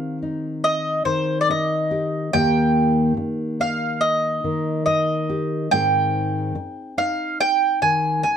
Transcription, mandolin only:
0.00 0.18 F5 medium
0.64 1.05 D#5 medium
1.05 1.40 C5 medium
1.41 1.48 D5 medium
1.51 2.36 D#5 medium
2.33 3.13 G5 medium
3.61 4.03 F5 medium
4.01 4.85 D#5 medium
4.86 5.73 D#5 medium
5.71 6.98 G5 medium
6.98 7.40 F5 medium
7.40 7.79 G5 medium
7.82 8.22 G#5 medium
8.23 8.36 G#5 medium

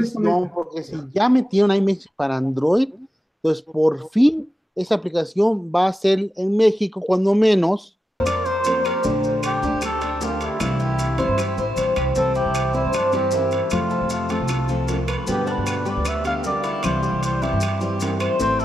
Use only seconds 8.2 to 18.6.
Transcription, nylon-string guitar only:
8.27 muted nylon-string guitar stroke medium
8.65 9.03 F3 soft
8.65 9.04 A#3 soft
8.65 9.04 C4 soft
8.65 9.04 F4 medium
9.04 9.62 D3 medium
9.04 9.62 A3 medium
9.04 9.62 D4 medium
9.04 9.63 G4 medium
9.63 9.82 A3 medium
9.63 9.82 D4 medium
9.63 9.82 G4 medium
9.83 muted nylon-string guitar stroke medium
10.20 10.59 D3 soft
10.20 10.60 A3 soft
10.20 10.60 D4 soft
10.20 10.60 G4 medium
10.60 11.18 C3 medium
10.60 11.18 E3 medium
10.60 11.18 G3 medium
10.60 11.18 C4 medium
10.60 11.17 E4 medium
11.18 11.37 E3 medium
11.18 11.37 G3 medium
11.18 11.38 C4 medium
11.18 11.37 E4 medium
11.38 muted nylon-string guitar stroke medium
11.77 12.15 E3 soft
11.77 12.15 G3 soft
11.77 12.16 C4 medium
11.77 12.16 E4 medium
12.16 12.74 C3 medium
12.16 12.74 E3 medium
12.16 12.74 G3 medium
12.16 12.74 C4 medium
12.16 12.73 E4 medium
12.74 12.93 E3 soft
12.74 12.93 G3 medium
12.74 12.93 C4 medium
12.74 12.93 E4 medium
12.94 muted nylon-string guitar stroke medium
13.13 13.31 E3 medium
13.13 13.32 G3 medium
13.13 13.32 C4 medium
13.13 13.32 E4 medium
13.32 13.71 E3 soft
13.32 13.71 G3 soft
13.32 13.72 C4 soft
13.32 13.72 E4 soft
13.71 14.30 C3 medium
13.71 14.30 F3 medium
13.71 14.30 A3 medium
13.71 14.29 C4 medium
13.71 14.29 F4 medium
14.30 14.49 F3 soft
14.30 14.49 A3 medium
14.30 14.49 C4 medium
14.30 14.49 F4 medium
14.50 muted nylon-string guitar stroke medium
14.69 14.87 F3 medium
14.69 14.88 A3 medium
14.69 14.89 C4 medium
14.69 14.88 F4 medium
14.89 15.27 F3 soft
14.89 15.27 A3 medium
14.89 15.28 C4 soft
14.89 15.28 F4 soft
15.27 15.85 B2 medium
15.27 15.86 D3 medium
15.27 15.86 G3 medium
15.27 15.85 B3 medium
15.27 15.85 G4 medium
15.86 16.04 D3 medium
15.86 16.04 G3 medium
15.86 16.04 B3 medium
15.86 16.05 G4 medium
16.05 muted nylon-string guitar stroke medium
16.25 16.43 D3 medium
16.25 16.44 G3 medium
16.25 16.44 B3 medium
16.25 16.44 G4 medium
16.44 16.83 D3 soft
16.44 16.83 G3 soft
16.44 16.83 B3 soft
16.44 16.84 G4 soft
16.84 17.42 C3 medium
16.84 17.43 E3 medium
16.84 17.42 G3 medium
16.84 17.42 C4 medium
16.84 17.42 E4 medium
17.42 17.61 E3 medium
17.42 17.61 G3 medium
17.42 17.61 C4 medium
17.42 17.61 E4 medium
17.62 muted nylon-string guitar stroke medium
17.81 18.00 E3 medium
17.81 18.00 G3 medium
17.81 18.00 C4 medium
17.81 18.00 E4 medium
18.01 18.38 E3 soft
18.01 18.39 G3 soft
18.01 18.38 C4 soft
18.01 18.39 E4 medium
18.39 18.65 E3 medium
18.39 18.65 A3 medium
18.39 18.65 C4 medium
18.39 18.65 E4 medium

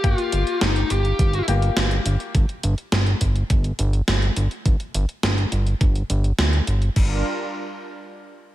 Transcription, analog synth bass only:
0.04 0.15 G1 loud
0.33 0.44 G1 loud
0.61 0.84 G1 medium
0.91 1.13 G1 medium
1.19 1.42 G1 medium
1.48 1.70 G1 loud
1.77 1.99 G1 loud
2.06 2.17 G1 medium
2.35 2.46 G1 loud
2.64 2.75 G1 medium
2.92 3.15 G1 medium
3.21 3.44 G1 medium
3.50 3.73 G1 medium
3.79 4.01 G1 loud
4.08 4.30 G1 loud
4.37 4.48 G1 medium
4.66 4.77 G1 loud
4.95 5.06 G1 loud
5.23 5.46 G1 medium
5.52 5.74 G1 medium
5.81 6.03 G1 medium
6.10 6.32 G1 loud
6.39 6.61 D2 loud
6.67 6.90 G1 medium
6.96 7.23 G1 medium

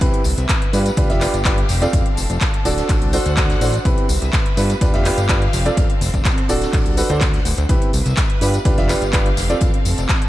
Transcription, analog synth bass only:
0.01 0.10 C2 medium
0.25 0.34 C2 medium
0.38 0.46 C2 loud
0.73 0.91 G2 medium
0.97 1.06 D2 medium
1.10 1.27 F1 medium
1.34 1.64 G1 loud
1.69 1.87 F1 medium
1.93 2.02 F1 medium
2.17 2.26 F1 medium
2.30 2.38 F1 medium
2.65 2.83 D1 medium
2.89 2.98 A1 medium
3.02 3.19 C2 medium
3.26 3.56 D2 loud
3.61 3.79 A1 medium
3.85 3.94 C2 medium
4.09 4.18 C2 medium
4.22 4.30 C2 loud
4.57 4.75 G2 medium
4.81 4.90 D2 medium
4.94 5.11 F1 medium
5.18 5.48 G1 medium
5.53 5.71 F1 medium
5.77 5.86 F1 medium
6.01 6.10 F1 medium
6.14 6.22 F1 loud
6.49 6.67 D1 medium
6.73 6.82 A1 medium
6.86 7.03 C2 medium
7.10 7.40 D2 loud
7.45 7.54 D1 medium
7.58 7.66 D2 loud
7.69 7.78 C2 loud
7.93 8.02 C2 medium
8.06 8.14 C2 medium
8.41 8.59 G2 medium
8.65 8.74 D2 medium
8.78 8.95 F1 medium
9.02 9.32 G1 loud
9.37 9.55 F1 medium
9.61 9.70 F1 medium
9.85 9.94 F1 medium
9.98 10.06 F1 loud

